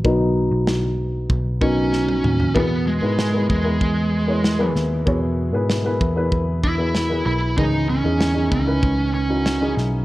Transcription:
<<
  \new Staff \with { instrumentName = "Upright piano" } { \time 4/4 \key e \major \tempo 4 = 96 r1 | <b e' gis' b'>8 r16 <b e' gis' b'>16 r16 <b e' gis' b'>16 r16 <b e' gis' b'>8. r16 <b e' gis' cis''>16 r16 <b e' gis' b'>8 r16 | <b e' gis' cis''>8 r16 <b e' gis' b'>16 r16 <b e' gis' b'>16 r16 <b e' gis' b'>8. r16 <b e' gis' b'>16 r16 <b e' gis' b'>8 r16 | <e cis' dis' gis'>8 r16 <cis' dis' e' gis'>16 r16 <cis' dis' e' gis'>16 r16 <cis' dis' e' b'>8. r16 <cis' dis' e' fis'>16 r16 <cis' dis' e' gis'>8 r16 | }
  \new Staff \with { instrumentName = "Upright piano" } { \clef bass \time 4/4 \key e \major <fis b dis'>4. r4 <fis b dis'>8 r4 | b,4. r2 r8 | b,4. r2 r8 | gis,4. r2 r8 | }
  \new Staff \with { instrumentName = "Lead electric guitar" } { \time 4/4 \key e \major r2 r8 cis'4. | b8 gis4 gis2 r8 | r2 r8 e'4 e'8 | dis'8 cis'4 cis'4 cis'4 r8 | }
  \new Staff \with { instrumentName = "Picked electric bass" } { \clef bass \time 4/4 \key e \major b,,8. b,,4~ b,,16 b,,4. dis,8 | e,8. gis,8. e,8 e,4. dis,8 | e,8. gis,8. e,8 e,4. b,,8 | cis,8. e,8. cis,8 cis,4. b,,8 | }
  \new DrumStaff \with { instrumentName = "Drums" } \drummode { \time 4/4 bd4 sn4 bd8 bd8 sn16 tommh16 toml16 tomfh16 | bd4 sn8 bd8 bd4 sn8 sn8 | bd4 sn8 bd8 bd8 bd8 sn4 | bd4 sn8 bd8 bd4 sn8 sn8 | }
>>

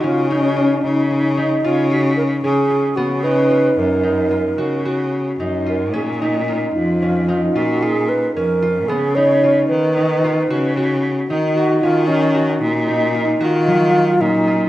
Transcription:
<<
  \new Staff \with { instrumentName = "Alto flute" } { \time 11/8 \key des \mixolydian \tempo 4 = 112 f'8 des'4 ees'4. f'8 ges'8 bes'8 aes'4 | ges'8 ces''4 bes'2 r4. bes'8 | aes'8 ees'4 f'4. ges'8 aes'8 ces''8 bes'4 | aes'8 des''4 ces''2 r4. ges'8 |
f'8 des'4 ees'4. f'4. ees'4 | }
  \new Staff \with { instrumentName = "Harp" } { \time 11/8 \key des \mixolydian des'8 ees'8 f'4 des'8 ees'8 f'8 f'4 des'8 f'8 | ces'8 ees'8 f'4 ees'8 f'8 ges'8 ges'4 ees'8 f'8 | des'8 ees'8 f'4 des'8 ees'8 f'8 f'4 des'8 f'8 | ces'8 ees'8 f'4 ees'8 f'8 ges'8 ges'4 ees'8 ges'8 |
des'8 f'8 ges'4 ees'8 f'8 ges'8 ges4 des'8 f'8 | }
  \new Staff \with { instrumentName = "Cello" } { \clef bass \time 11/8 \key des \mixolydian des4. des4. des4. des4 | des4. ges,4. des4. ges,4 | bes,4. f,4. bes,4. f,4 | des4. ees4. des4. ees4 |
ees4. bes,4. ees4. bes,4 | }
>>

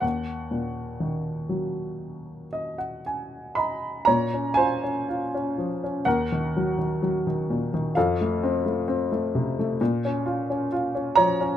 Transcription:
<<
  \new Staff \with { instrumentName = "Grand piano" } { \time 4/4 \key ees \minor \tempo 4 = 62 << { ges''2. r8 <ees'' ces'''>8 | \key bes \minor <des'' bes''>8 <c'' aes''>4. <bes' ges''>2 | <a' f''>2. r8 <des'' bes''>8 | } \\ { r2 r8 ees''16 ges''16 aes''8 bes''8 | r1 | r1 | } >> }
  \new Staff \with { instrumentName = "Grand piano" } { \clef bass \time 4/4 \key ees \minor ees,8 bes,8 ees8 ges2 r8 | \key bes \minor bes,16 des'16 f'16 des'16 f'16 des'16 f16 des'16 ees,16 ees16 ges16 ees16 ges16 ees16 bes,16 ees16 | f,16 a16 c'16 a16 c'16 a16 c16 a16 bes,16 des'16 f'16 des'16 f'16 des'16 f16 des'16 | }
>>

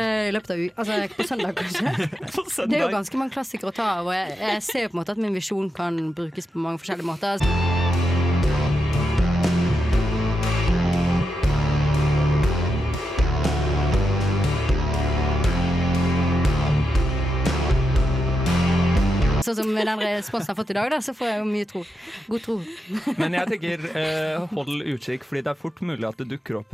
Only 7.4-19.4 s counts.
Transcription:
<<
  \new Staff \with { instrumentName = "Lead electric guitar" } { \time 4/4 \key d \minor \tempo 4 = 60 a''8 r2. r8 | r1 | r1 | }
  \new Staff \with { instrumentName = "Distorted electric guitar" } { \clef bass \time 4/4 \key d \minor f,4 d,16 d,16 d,16 f,8 d,16 a,8. f,8 r16 | d,4 f,16 d,16 r16 d,8. g,8 d,16 d,8. | f,4 d,16 d,16 c8 d,16 c16 c8 f,8 g,16 d,16 | }
  \new Staff \with { instrumentName = "Picked electric bass" } { \clef bass \time 4/4 \key d \minor f,,4 d,,16 d,,16 d,,16 f,,8 d,,16 a,,8. f,,8 r16 | d,,4 f,,16 d,,16 r16 d,,8. g,,8 d,,16 d,,8. | f,,4 d,,16 d,,16 c,8 d,,16 c,16 c,8 f,,8 g,,16 d,,16 | }
  \new DrumStaff \with { instrumentName = "Drums" } \drummode { \time 4/4 <cymc bd>8 cymc8 <cymc bd>8 cymc16 bd16 <cymc sn>8 <cymc bd>8 cymc16 bd16 cymc8 | <cymc bd>8 cymc8 <cymc bd>8 cymc16 bd16 <cymc sn>8 <cymc bd>16 sn16 cymc16 bd16 cymc8 | <cymc bd>8 cymc8 <cymc bd>8 <cymc bd>8 <cymc sn>16 bd16 <cymc bd>8 cymc8 <cymc bd>16 bd16 | }
>>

